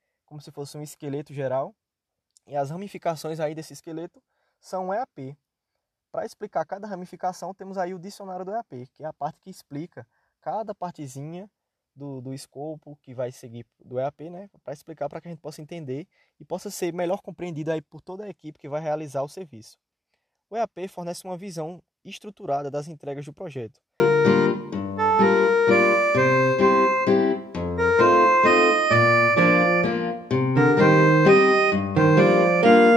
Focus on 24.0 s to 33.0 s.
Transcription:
24.00 24.47 D3 medium
24.00 24.46 A#4 medium
24.25 24.50 G3 medium
24.25 24.50 A#3 medium
24.25 24.50 D4 medium
24.25 24.51 F4 medium
24.72 25.08 G2 medium
24.98 25.22 A4 medium
25.19 25.44 G3 soft
25.19 25.45 A#3 soft
25.19 25.45 D4 soft
25.19 25.45 F4 medium
25.19 25.70 A#4 medium
25.67 25.91 G3 soft
25.67 25.92 A#3 soft
25.67 25.92 D4 soft
25.67 25.92 F4 soft
25.67 26.17 D5 medium
26.14 26.49 C3 medium
26.14 26.60 C5 medium
26.58 26.83 G3 soft
26.58 26.84 C4 soft
26.58 26.84 E4 soft
26.58 26.84 G4 medium
26.58 27.04 C5 medium
27.06 27.30 G3 medium
27.06 27.31 C4 soft
27.06 27.31 E4 soft
27.06 27.31 G4 medium
27.55 27.88 F2 medium
27.78 28.00 A#4 medium
27.99 28.22 A3 soft
27.99 28.23 C4 soft
27.99 28.23 D#4 soft
27.99 28.23 F4 medium
27.99 28.46 C5 medium
28.43 28.68 A3 soft
28.43 28.68 C4 soft
28.43 28.69 D#4 medium
28.43 28.69 F4 soft
28.43 28.93 D#5 medium
28.90 29.26 A#2 medium
28.90 29.34 D5 medium
29.36 29.61 F3 soft
29.36 29.82 F3 medium
29.36 29.61 A#3 soft
29.36 29.62 D4 soft
29.36 29.62 F4 medium
29.36 29.81 D5 medium
29.83 30.08 F3 soft
29.83 30.09 A#3 soft
29.83 30.09 D4 soft
29.83 30.09 F4 medium
30.31 30.67 C3 medium
30.56 30.78 D3 medium
30.56 30.80 A#4 medium
30.77 31.23 D#3 medium
30.77 31.02 G3 soft
30.77 31.03 C4 soft
30.77 31.03 D#4 soft
30.77 31.03 G4 medium
30.77 31.28 C5 medium
31.25 31.49 G3 soft
31.25 31.69 G3 medium
31.25 31.50 C4 soft
31.25 31.50 D#4 soft
31.25 31.50 G4 medium
31.25 31.70 D#5 medium
31.72 32.07 G2 medium
31.96 32.17 D#3 medium
31.96 32.20 C5 medium
32.17 32.60 F3 medium
32.17 32.41 G3 medium
32.17 32.42 A#3 medium
32.17 32.42 D4 soft
32.17 32.42 F4 medium
32.17 32.61 D5 medium
32.63 32.87 G3 medium
32.63 32.96 A#3 medium
32.63 32.88 A#3 medium
32.63 32.88 D4 soft
32.63 32.88 F4 medium
32.63 32.96 F5 medium

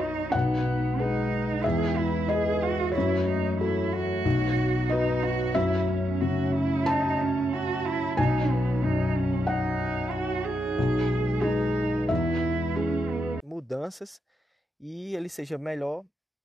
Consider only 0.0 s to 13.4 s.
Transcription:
0.00 0.30 B1 soft
0.00 0.34 F#2 soft
0.00 0.31 F#3 medium
0.00 1.65 D#4 medium
0.00 0.35 D#4 medium
0.00 0.35 B4 medium
0.00 0.30 C#5 medium
0.00 0.36 C#5 medium
0.00 0.30 D#5 medium
0.32 1.61 B1 soft
0.32 1.02 B3 medium
0.32 1.59 F#5 medium
0.37 2.96 G#3 medium
0.37 2.96 B4 medium
0.99 1.65 D#4 soft
0.99 1.60 G#4 soft
0.99 1.60 B4 soft
1.64 2.92 E2 soft
1.64 4.25 E3 medium
1.64 1.99 G#4 medium
1.64 2.25 E5 medium
1.97 2.30 E4 medium
2.28 2.64 G#4 medium
2.28 2.92 G#4 soft
2.28 2.90 D#5 medium
2.33 2.92 B4 soft
2.63 2.94 F#4 medium
2.92 4.24 A3 medium
2.92 3.27 E4 medium
2.92 4.52 C#5 medium
2.92 8.17 C#5 medium
2.98 4.22 F#2 medium
3.27 3.59 D#4 soft
3.60 3.94 E4 soft
3.60 4.21 F#4 soft
3.60 4.21 A4 soft
3.93 4.92 F#4 medium
4.24 5.51 B1 medium
4.24 5.54 B3 medium
4.24 5.55 D#4 medium
4.89 5.25 D#4 medium
4.89 5.52 F#4 soft
4.89 5.52 B4 soft
4.89 5.51 D#5 medium
5.23 5.56 F#4 medium
5.55 8.13 F#2 medium
5.55 8.19 A3 medium
5.55 8.19 C#4 medium
5.55 5.89 E4 medium
5.55 6.83 E5 medium
5.88 6.22 C#4 soft
6.21 8.18 C#3 soft
6.21 6.54 F#4 medium
6.55 6.91 E4 medium
6.86 7.23 D#4 medium
6.86 8.13 A5 medium
7.21 7.55 C#4 medium
7.53 7.87 F#4 medium
7.86 8.18 E4 medium
8.17 10.73 B1 medium
8.17 10.78 F#3 medium
8.17 12.10 D#4 medium
8.17 8.52 D#4 medium
8.17 10.73 C#5 medium
8.17 9.43 G#5 medium
8.50 8.85 B3 soft
8.82 10.77 F#2 soft
8.82 9.18 D#4 soft
9.16 9.49 C#4 medium
9.47 10.13 D#4 medium
9.47 10.08 F#5 medium
10.11 10.46 F#4 medium
10.45 11.44 G#4 medium
10.78 12.06 B1 medium
10.78 13.40 G#3 medium
10.78 13.40 B4 soft
11.41 12.10 D#4 medium
11.41 12.06 D#4 soft
11.41 12.05 G#4 medium
12.09 13.37 E2 soft
12.09 13.40 E3 medium
12.09 12.77 E4 medium
12.09 13.37 E5 medium
12.76 13.10 C#4 medium
12.76 13.37 E4 soft
12.76 13.38 G#4 soft
13.08 13.39 B3 soft

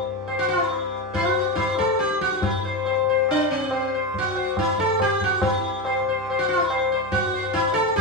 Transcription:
0.00 1.75 C2 soft
0.00 2.43 G2 medium
0.00 0.56 C3 medium
0.28 0.48 C5 soft
0.28 tabla na medium
0.39 0.48 F#4 medium
0.48 0.99 E4 medium
0.48 tabla na medium
0.56 1.15 C3 medium
0.71 tabla na medium
1.14 3.03 C3 medium
1.14 1.55 F#4 medium
1.14 1.34 C5 soft
1.14 tabla tin medium
1.14 tabla ge medium
1.55 1.78 E4 medium
1.55 1.76 C5 soft
1.55 tabla na medium
1.55 tabla ge medium
1.75 4.22 C2 medium
1.75 1.99 A4 medium
1.79 tabla ge soft
1.99 2.21 G4 medium
1.99 tabla te medium
2.11 tabla te medium
2.21 2.42 F#4 medium
2.21 tabla ke medium
2.32 tabla te medium
2.42 4.81 G2 medium
2.42 3.03 E4 medium
2.42 tabla na loud
2.42 tabla ge medium
2.65 2.85 C5 soft
2.86 3.06 C5 soft
2.86 tabla na medium
3.03 3.62 C3 medium
3.09 3.29 C5 soft
3.29 3.50 D4 medium
3.29 tabla na medium
3.51 3.90 C4 medium
3.62 5.41 C3 medium
3.71 3.92 C5 soft
3.71 tabla na medium
3.94 4.14 C5 soft
4.14 tabla tin medium
4.14 tabla ge medium
4.18 6.60 C2 medium
4.18 4.58 F#4 medium
4.35 4.56 C5 soft
4.35 tabla na medium
4.57 4.79 E4 medium
4.57 tabla na medium
4.57 tabla ge medium
4.78 7.20 G2 medium
4.78 5.01 A4 medium
4.78 tabla ge medium
5.00 5.23 G4 medium
5.00 tabla na medium
5.00 tabla ge medium
5.21 5.42 F#4 medium
5.21 tabla ge medium
5.41 6.01 C3 medium
5.41 6.03 E4 medium
5.41 tabla na loud
5.41 tabla ge medium
5.85 6.06 C5 soft
5.85 tabla na medium
6.01 7.81 C3 medium
6.09 6.28 C5 soft
6.27 6.49 C5 soft
6.27 tabla na medium
6.39 6.48 F#4 medium
6.49 6.98 E4 medium
6.61 8.01 C2 medium
6.70 6.90 C5 soft
6.70 tabla na medium
6.92 7.12 C5 soft
7.12 7.53 F#4 medium
7.12 tabla tin medium
7.12 tabla ge medium
7.20 8.01 G2 medium
7.34 7.54 C5 soft
7.53 7.73 E4 medium
7.53 tabla na medium
7.53 tabla ge medium
7.74 7.96 A4 medium
7.74 tabla te medium
7.81 8.01 C3 medium
7.96 8.01 G4 medium
7.96 tabla na medium
7.96 tabla ge medium

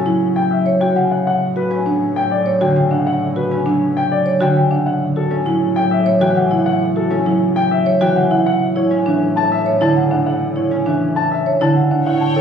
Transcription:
0.00 1.10 A2 medium
0.00 0.95 C#3 medium
0.00 1.28 C#4 medium
0.06 1.85 F#3 medium
0.06 0.26 E4 medium
0.36 0.56 G5 medium
0.51 0.71 E5 medium
0.66 0.86 C#5 medium
0.81 1.01 F#4 medium
0.81 1.00 G5 medium
0.96 1.28 C#3 medium
0.96 1.15 F#5 medium
1.11 1.25 F#5 medium
1.26 4.70 A2 medium
1.26 1.46 F#5 medium
1.56 1.76 F#4 medium
1.56 1.76 B4 medium
1.70 3.50 C#4 medium
1.86 3.65 F#3 medium
1.86 2.06 D4 medium
2.16 2.36 G5 medium
2.31 2.51 D5 medium
2.46 2.65 C#5 medium
2.61 4.40 D3 medium
2.61 2.81 F#4 medium
2.61 2.81 G5 medium
2.76 4.55 C#3 medium
2.76 2.96 G5 medium
2.91 3.11 D4 medium
2.91 3.05 F#5 medium
3.07 3.26 F#5 medium
3.36 3.56 F#4 medium
3.36 3.56 B4 medium
3.51 5.29 C#4 medium
3.66 4.89 F#3 medium
3.66 3.86 D4 medium
3.97 4.16 G5 medium
4.12 4.31 D5 medium
4.26 4.45 C#5 medium
4.41 4.89 D3 medium
4.41 4.60 F#4 medium
4.41 4.61 G5 medium
4.56 4.88 C#3 medium
4.56 4.76 G5 medium
4.71 4.91 D4 medium
4.71 4.85 F#5 medium
4.86 8.30 A2 medium
4.86 5.06 F#5 medium
5.16 5.36 F#4 medium
5.16 5.36 A4 medium
5.31 7.09 C#4 medium
5.46 7.25 F#3 medium
5.46 5.66 E4 medium
5.76 5.96 G5 medium
5.91 6.11 E5 medium
6.06 6.26 C#5 medium
6.21 8.00 E3 medium
6.21 6.41 F#4 medium
6.21 6.40 G5 medium
6.36 8.15 C#3 medium
6.36 6.56 F#5 medium
6.51 6.71 E4 medium
6.51 6.64 F#5 medium
6.66 6.86 F#5 medium
6.96 7.16 F#4 medium
6.96 7.16 A4 medium
7.10 8.89 C#4 medium
7.26 11.16 F#3 medium
7.26 7.46 E4 medium
7.56 7.76 G5 medium
7.71 7.91 E5 medium
7.86 8.06 C#5 medium
8.01 8.48 E3 medium
8.01 8.21 F#4 medium
8.01 8.21 G5 medium
8.16 8.48 C#3 medium
8.16 8.36 F#5 medium
8.31 8.51 E4 medium
8.31 8.45 F#5 medium
8.46 11.90 A2 medium
8.46 8.66 F#5 medium
8.76 8.96 E4 medium
8.76 8.96 C#5 medium
8.91 10.70 C#4 medium
9.06 10.85 E3 medium
9.06 9.26 D4 medium
9.36 9.56 A5 medium
9.52 9.71 E5 medium
9.66 9.86 C#5 medium
9.81 11.60 D3 medium
9.81 10.01 E4 medium
9.81 10.01 A5 medium
9.96 11.75 C#3 medium
9.96 10.15 F#5 medium
10.11 10.31 D4 medium
10.11 10.25 F#5 medium
10.26 10.46 F#5 medium
10.56 10.76 E4 medium
10.56 10.76 C#5 medium
10.71 12.40 C#4 medium
10.86 12.08 E3 medium
10.86 11.06 D4 medium
11.16 11.36 A5 medium
11.31 11.51 E5 medium
11.46 11.66 C#5 medium
11.61 12.08 D3 medium
11.61 11.81 E4 medium
11.61 11.81 A5 medium
11.76 12.08 C#3 medium
11.76 11.96 F#5 medium
11.91 12.11 D4 medium
11.91 12.05 F#5 medium
12.06 12.40 A2 medium
12.06 12.26 E4 medium
12.06 12.40 C#5 medium
12.06 12.26 F#5 medium
12.06 12.40 G5 medium
12.21 12.40 A5 medium
12.36 12.40 A4 medium
12.36 12.40 C#5 medium

